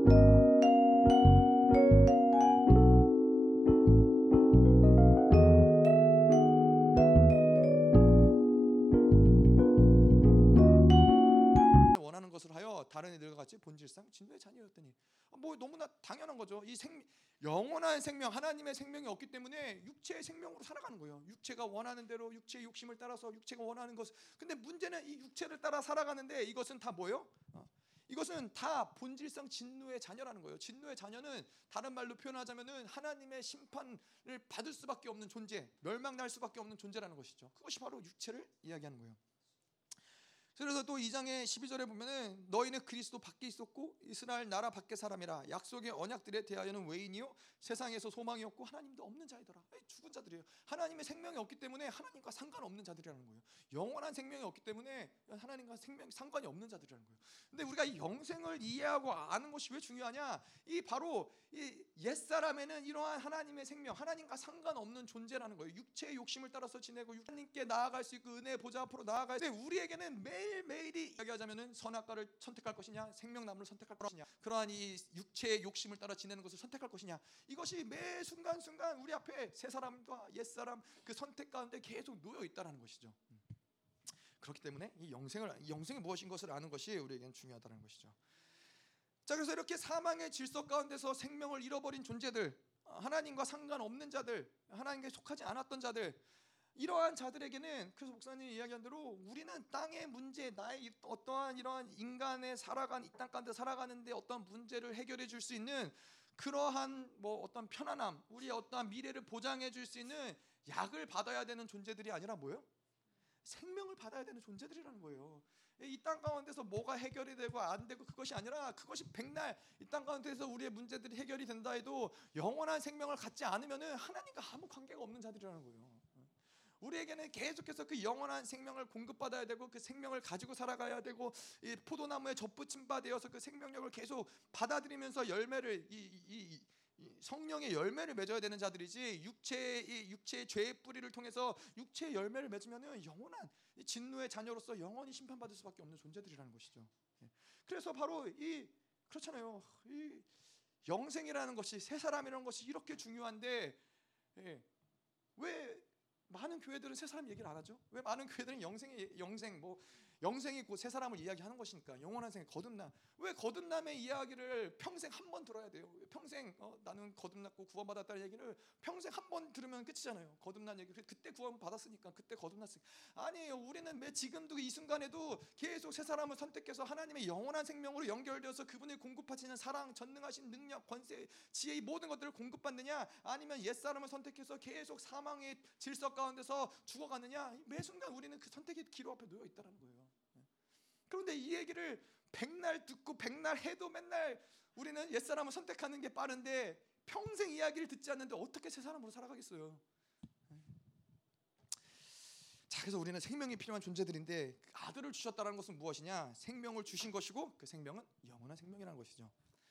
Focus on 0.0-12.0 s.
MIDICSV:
0, 0, Header, 1, 5, 480
1, 0, Start_track
1, 0, Tempo, 656455
1, 49, Time_signature, 4, 2, 24, 8
1, 8739, End_track
2, 0, Start_track
2, 0, Title_t, "Vibraphone"
2, 0, Program_c, 0, 11
2, 76, Note_on_c, 0, 75, 81
2, 416, Note_off_c, 0, 75, 0
2, 456, Note_on_c, 0, 77, 84
2, 792, Note_off_c, 0, 77, 0
2, 804, Note_on_c, 0, 78, 86
2, 1276, Note_on_c, 0, 73, 75
2, 1279, Note_off_c, 0, 78, 0
2, 1508, Note_off_c, 0, 73, 0
2, 1517, Note_on_c, 0, 77, 85
2, 1702, Note_on_c, 0, 80, 55
2, 1704, Note_off_c, 0, 77, 0
2, 1736, Note_off_c, 0, 80, 0
2, 1760, Note_on_c, 0, 78, 74
2, 2194, Note_off_c, 0, 78, 0
2, 3902, Note_on_c, 0, 75, 72
2, 4277, Note_on_c, 0, 76, 90
2, 4285, Note_off_c, 0, 75, 0
2, 4622, Note_on_c, 0, 78, 87
2, 4623, Note_off_c, 0, 76, 0
2, 5099, Note_on_c, 0, 76, 85
2, 5109, Note_off_c, 0, 78, 0
2, 5317, Note_off_c, 0, 76, 0
2, 5339, Note_on_c, 0, 75, 76
2, 5526, Note_on_c, 0, 73, 49
2, 5536, Note_off_c, 0, 75, 0
2, 5569, Note_off_c, 0, 73, 0
2, 5584, Note_on_c, 0, 74, 65
2, 6026, Note_off_c, 0, 74, 0
2, 7739, Note_on_c, 0, 75, 70
2, 7845, Note_off_c, 0, 75, 0
2, 7972, Note_on_c, 0, 78, 85
2, 8453, Note_on_c, 0, 80, 84
2, 8463, Note_off_c, 0, 78, 0
2, 8739, Note_off_c, 0, 80, 0
2, 8739, End_track
3, 0, Start_track
3, 0, Title_t, "Tine electric piano"
3, 0, Program_c, 1, 4
3, 0, Control_c, 1, 64, 127
3, 41, Note_on_c, 1, 59, 86
3, 45, Note_on_c, 1, 61, 72
3, 51, Note_on_c, 1, 66, 72
3, 54, Note_on_c, 1, 70, 89
3, 59, Control_c, 1, 64, 0
3, 190, Control_c, 1, 64, 127
3, 664, Note_off_c, 1, 59, 0
3, 666, Note_off_c, 1, 61, 0
3, 669, Note_off_c, 1, 66, 0
3, 670, Note_off_c, 1, 70, 0
3, 760, Note_on_c, 1, 59, 61
3, 764, Note_on_c, 1, 61, 55
3, 772, Note_on_c, 1, 66, 52
3, 774, Note_on_c, 1, 70, 65
3, 1177, Note_off_c, 1, 59, 0
3, 1179, Note_off_c, 1, 61, 0
3, 1183, Note_off_c, 1, 66, 0
3, 1184, Note_off_c, 1, 70, 0
3, 1237, Note_on_c, 1, 59, 62
3, 1242, Note_on_c, 1, 61, 58
3, 1249, Note_on_c, 1, 66, 59
3, 1250, Note_on_c, 1, 70, 74
3, 1861, Note_off_c, 1, 59, 0
3, 1864, Note_off_c, 1, 61, 0
3, 1867, Note_off_c, 1, 66, 0
3, 1868, Note_off_c, 1, 70, 0
3, 1952, Note_on_c, 1, 60, 82
3, 1955, Note_on_c, 1, 63, 81
3, 1963, Note_on_c, 1, 66, 78
3, 1966, Note_on_c, 1, 68, 72
3, 1976, Control_c, 1, 64, 0
3, 2017, Note_on_c, 1, 69, 90
3, 2022, Note_off_c, 1, 68, 0
3, 2097, Control_c, 1, 64, 127
3, 2579, Note_off_c, 1, 60, 0
3, 2581, Note_off_c, 1, 63, 0
3, 2584, Note_off_c, 1, 66, 0
3, 2611, Note_off_c, 1, 69, 0
3, 2676, Note_on_c, 1, 60, 66
3, 2681, Note_on_c, 1, 63, 69
3, 2687, Note_on_c, 1, 66, 65
3, 2689, Note_on_c, 1, 69, 75
3, 3095, Note_off_c, 1, 60, 0
3, 3097, Note_off_c, 1, 63, 0
3, 3100, Note_off_c, 1, 66, 0
3, 3101, Note_off_c, 1, 69, 0
3, 3154, Note_on_c, 1, 60, 83
3, 3161, Note_on_c, 1, 63, 76
3, 3164, Note_on_c, 1, 66, 69
3, 3170, Note_on_c, 1, 69, 86
3, 3395, Note_off_c, 1, 63, 0
3, 3401, Note_on_c, 1, 71, 58
3, 3404, Note_on_c, 1, 63, 48
3, 3406, Note_off_c, 1, 66, 0
3, 3408, Note_off_c, 1, 69, 0
3, 3535, Note_on_c, 1, 75, 65
3, 3536, Note_off_c, 1, 71, 0
3, 3538, Note_off_c, 1, 63, 0
3, 3544, Note_on_c, 1, 66, 53
3, 3574, Note_off_c, 1, 60, 0
3, 3636, Note_off_c, 1, 75, 0
3, 3640, Note_on_c, 1, 77, 65
3, 3641, Note_off_c, 1, 66, 0
3, 3644, Note_on_c, 1, 69, 50
3, 3775, Note_off_c, 1, 69, 0
3, 3775, Note_off_c, 1, 77, 0
3, 3781, Note_on_c, 1, 78, 55
3, 3784, Note_on_c, 1, 69, 44
3, 3880, Note_on_c, 1, 59, 86
3, 3886, Note_on_c, 1, 51, 80
3, 3891, Note_on_c, 1, 66, 75
3, 3892, Note_on_c, 1, 68, 97
3, 3897, Control_c, 1, 64, 0
3, 4011, Control_c, 1, 64, 127
3, 4012, Note_off_c, 1, 78, 0
3, 4013, Note_off_c, 1, 69, 0
3, 4503, Note_off_c, 1, 59, 0
3, 4506, Note_off_c, 1, 51, 0
3, 4509, Note_off_c, 1, 66, 0
3, 4509, Note_off_c, 1, 68, 0
3, 4598, Note_on_c, 1, 59, 63
3, 4600, Note_on_c, 1, 63, 54
3, 4609, Note_on_c, 1, 66, 60
3, 4611, Note_on_c, 1, 68, 62
3, 5016, Note_off_c, 1, 59, 0
3, 5017, Note_off_c, 1, 63, 0
3, 5022, Note_off_c, 1, 66, 0
3, 5022, Note_off_c, 1, 68, 0
3, 5080, Note_on_c, 1, 59, 63
3, 5087, Note_on_c, 1, 51, 58
3, 5092, Note_on_c, 1, 66, 56
3, 5094, Note_on_c, 1, 71, 70
3, 5704, Note_off_c, 1, 59, 0
3, 5707, Note_off_c, 1, 51, 0
3, 5710, Note_off_c, 1, 66, 0
3, 5711, Note_off_c, 1, 71, 0
3, 5799, Note_on_c, 1, 59, 85
3, 5804, Note_on_c, 1, 62, 83
3, 5807, Note_on_c, 1, 65, 73
3, 5812, Note_on_c, 1, 68, 96
3, 5818, Control_c, 1, 64, 0
3, 5949, Control_c, 1, 64, 127
3, 6423, Note_off_c, 1, 59, 0
3, 6425, Note_off_c, 1, 62, 0
3, 6427, Note_off_c, 1, 65, 0
3, 6430, Note_off_c, 1, 68, 0
3, 6520, Note_on_c, 1, 59, 73
3, 6528, Note_on_c, 1, 62, 66
3, 6533, Note_on_c, 1, 65, 62
3, 6538, Note_on_c, 1, 70, 79
3, 6937, Note_off_c, 1, 59, 0
3, 6941, Note_off_c, 1, 62, 0
3, 6944, Note_off_c, 1, 65, 0
3, 6946, Note_off_c, 1, 70, 0
3, 7001, Note_on_c, 1, 59, 72
3, 7005, Note_on_c, 1, 62, 71
3, 7011, Note_on_c, 1, 65, 66
3, 7015, Note_on_c, 1, 71, 82
3, 7418, Note_off_c, 1, 59, 0
3, 7419, Note_off_c, 1, 62, 0
3, 7422, Note_off_c, 1, 65, 0
3, 7424, Note_off_c, 1, 71, 0
3, 7476, Note_on_c, 1, 59, 62
3, 7485, Note_on_c, 1, 62, 60
3, 7486, Note_on_c, 1, 65, 60
3, 7495, Note_on_c, 1, 68, 74
3, 7688, Note_off_c, 1, 59, 0
3, 7693, Note_off_c, 1, 62, 0
3, 7693, Note_off_c, 1, 65, 0
3, 7697, Note_off_c, 1, 68, 0
3, 7718, Note_on_c, 1, 58, 90
3, 7720, Note_on_c, 1, 61, 80
3, 7728, Note_on_c, 1, 66, 99
3, 7729, Note_on_c, 1, 65, 76
3, 7738, Control_c, 1, 64, 0
3, 7871, Control_c, 1, 64, 127
3, 8032, Note_off_c, 1, 58, 0
3, 8033, Note_off_c, 1, 61, 0
3, 8037, Note_off_c, 1, 66, 0
3, 8038, Note_off_c, 1, 65, 0
3, 8100, Note_on_c, 1, 58, 67
3, 8103, Note_on_c, 1, 63, 61
3, 8105, Note_on_c, 1, 61, 61
3, 8110, Note_on_c, 1, 66, 73
3, 8739, Note_off_c, 1, 58, 0
3, 8739, Note_off_c, 1, 61, 0
3, 8739, Note_off_c, 1, 63, 0
3, 8739, Note_off_c, 1, 66, 0
3, 8739, End_track
4, 0, Start_track
4, 0, Title_t, "Fingered electric bass"
4, 0, Program_c, 2, 33
4, 51, Note_on_c, 2, 32, 81
4, 260, Note_off_c, 2, 32, 0
4, 912, Note_on_c, 2, 30, 72
4, 998, Note_off_c, 2, 30, 0
4, 1398, Note_on_c, 2, 32, 70
4, 1481, Note_off_c, 2, 32, 0
4, 1973, Note_on_c, 2, 35, 90
4, 2181, Note_off_c, 2, 35, 0
4, 2831, Note_on_c, 2, 33, 71
4, 2917, Note_off_c, 2, 33, 0
4, 3315, Note_on_c, 2, 35, 70
4, 3732, Note_off_c, 2, 35, 0
4, 3889, Note_on_c, 2, 40, 105
4, 4099, Note_off_c, 2, 40, 0
4, 5232, Note_on_c, 2, 39, 71
4, 5318, Note_off_c, 2, 39, 0
4, 5809, Note_on_c, 2, 34, 89
4, 6019, Note_off_c, 2, 34, 0
4, 6666, Note_on_c, 2, 32, 68
4, 6755, Note_off_c, 2, 32, 0
4, 6768, Note_on_c, 2, 34, 82
4, 6890, Note_off_c, 2, 34, 0
4, 6907, Note_on_c, 2, 35, 74
4, 6995, Note_off_c, 2, 35, 0
4, 7147, Note_on_c, 2, 34, 67
4, 7357, Note_off_c, 2, 34, 0
4, 7387, Note_on_c, 2, 35, 66
4, 7475, Note_off_c, 2, 35, 0
4, 7483, Note_on_c, 2, 34, 81
4, 7695, Note_off_c, 2, 34, 0
4, 7721, Note_on_c, 2, 39, 92
4, 8056, Note_off_c, 2, 39, 0
4, 8583, Note_on_c, 2, 37, 71
4, 8672, Note_off_c, 2, 37, 0
4, 8739, End_track
5, 0, Start_track
5, 0, Title_t, "Muted fingered electric bass strokes"
5, 779, Note_on_c, 9, 29, 41
5, 853, Note_off_c, 9, 29, 0
5, 1259, Note_on_c, 9, 29, 37
5, 1332, Note_off_c, 9, 29, 0
5, 2698, Note_on_c, 9, 29, 43
5, 2771, Note_off_c, 9, 29, 0
5, 3172, Note_on_c, 9, 29, 40
5, 3245, Note_off_c, 9, 29, 0
5, 5095, Note_on_c, 9, 29, 36
5, 5168, Note_off_c, 9, 29, 0
5, 6527, Note_on_c, 9, 29, 40
5, 6600, Note_off_c, 9, 29, 0
5, 8099, Note_on_c, 9, 29, 40
5, 8172, Note_off_c, 9, 29, 0
5, 8446, Note_on_c, 9, 29, 47
5, 8519, Note_off_c, 9, 29, 0
5, 8687, Note_on_c, 9, 29, 43
5, 8739, Note_off_c, 9, 29, 0
5, 8739, End_track
0, 0, End_of_file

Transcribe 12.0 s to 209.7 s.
원하는 것을 하여 다른 애들과 같이 본질상 진노의 자녀였더니 뭐 너무나 당연한 거죠. 이 생, 영원한 생명, 하나님의 생명이 없기 때문에 육체의 생명으로 살아가는 거예요. 육체가 원하는 대로 육체의 욕심을 따라서 육체가 원하는 것. 근데 문제는 이 육체를 따라 살아가는데 이것은 다 뭐예요? 어, 이것은 다 본질상 진노의 자녀라는 거예요. 진노의 자녀는 다른 말로 표현하자면은 하나님의 심판을 받을 수밖에 없는 존재, 멸망날 수밖에 없는 존재라는 것이죠. 그것이 바로 육체를 이야기하는 거예요. 그래서 또 2장의 12절에 보면은 너희는 그리스도 밖에 있었고 이스라엘 나라 밖의 사람이라 약속의 언약들에 대하여는 외인이요 세상에서 소망이 없고 하나님도 없는 자이더라. 죽은 자들이에요. 하나님의 생명이 없기 때문에 하나님과 상관없는 자들이라는 거예요. 영원한 생명이 없기 때문에 하나님과 생명 상관이 없는 자들이라는 거예요. 근데 우리가 이 영생을 이해하고 아는 것이 왜 중요하냐? 이 바로 이 옛사람에는 이러한 하나님의 생명, 하나님과 상관없는 존재라는 거예요. 육체의 욕심을 따라서 지내고 하나님께 나아갈 수 있고 은혜 보좌 앞으로 나아갈 수 있고 우리에게는 매일 매일매일이 이야기하자면은 선악과를 선택할 것이냐 생명나무를 선택할 것이냐 그러한 이 육체의 욕심을 따라 지내는 것을 선택할 것이냐 이것이 매 순간순간 우리 앞에 새 사람과 옛 사람 그 선택 가운데 계속 놓여 있다라는 것이죠. 음. 그렇기 때문에 이 영생을 영생이 무엇인 것을 아는 것이 우리에겐 중요하다는 것이죠. 자 그래서 이렇게 사망의 질서 가운데서 생명을 잃어버린 존재들 하나님과 상관없는 자들 하나님께 속하지 않았던 자들 이러한 자들에게는 그래서 목사님이 이야기한 대로 우리는 땅의 문제 나의 어떠한 이러한 인간의 살아간 이 땅 가운데 살아가는데 어떤 문제를 해결해 줄 수 있는 그러한 뭐 어떤 편안함 우리의 어떠한 미래를 보장해 줄 수 있는 약을 받아야 되는 존재들이 아니라 뭐예요? 생명을 받아야 되는 존재들이라는 거예요. 이 땅 가운데서 뭐가 해결이 되고 안 되고 그것이 아니라 그것이 백날 이 땅 가운데서 우리의 문제들이 해결이 된다 해도 영원한 생명을 갖지 않으면은 하나님과 아무 관계가 없는 자들이라는 거예요. 우리에게는 계속해서 그 영원한 생명을 공급받아야 되고 그 생명을 가지고 살아가야 되고 이 포도나무에 접붙임 바 되어서 그 생명력을 계속 받아들이면서 열매를 이, 이, 이 성령의 열매를 맺어야 되는 자들이지 육체의 육체의 죄의 뿌리를 통해서 육체의 열매를 맺으면은 영원한 진노의 자녀로서 영원히 심판받을 수밖에 없는 존재들이라는 것이죠. 예. 그래서 바로 이 그렇잖아요. 이 영생이라는 것이 새 사람이라는 것이 이렇게 중요한데 예. 왜 많은 교회들은 새 사람 얘기를 안 하죠. 왜 많은 교회들은 영생의 영생 뭐 영생이 곧새 사람을 이야기하는 것이니까 영원한 생의 거듭남. 왜 거듭남의 이야기를 평생 한 번 들어야 돼요? 평생 어, 나는 거듭났고 구원받았다는 얘기를 평생 한 번 들으면 끝이잖아요. 거듭난 얘기. 그때 구원 받았으니까 그때 거듭났으니까. 아니에요. 우리는 매 지금도 이 순간에도 계속 새 사람을 선택해서 하나님의 영원한 생명으로 연결되어서 그분이 공급하시는 사랑, 전능하신 능력, 권세, 지혜 이 모든 것들을 공급받느냐 아니면 옛 사람을 선택해서 계속 사망의 질서 가운데서 죽어가느냐 매 순간 우리는 그 선택의 기로 앞에 놓여 있다는 거예요. 그런데 이 얘기를 백날 듣고 백날 해도 맨날 우리는 옛사람을 선택하는 게 빠른데 평생 이야기를 듣지 않는데 어떻게 새 사람으로 살아가겠어요? 자, 그래서 우리는 생명이 필요한 존재들인데 아들을 주셨다는 것은 무엇이냐? 생명을 주신 것이고 그 생명은 영원한 생명이라는 것이죠.